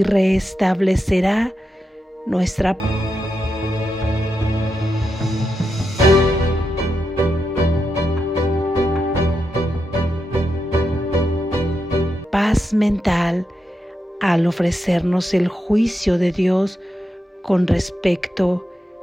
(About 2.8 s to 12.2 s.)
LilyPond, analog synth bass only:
\new Staff \with { instrumentName = "Analog synth bass" } { \clef bass \time 4/4 \key a \minor \tempo 4 = 76 a,8 a,8 a,8 a,8 a,8 a,8 a,8 a,8 | e,8 e,8 e,8 e,8 e,8 e,8 e,8 e,8 | e,8 e,8 e,8 e,8 e,8 e,8 e,8 e,8 | }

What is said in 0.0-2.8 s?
restablecerá nuestra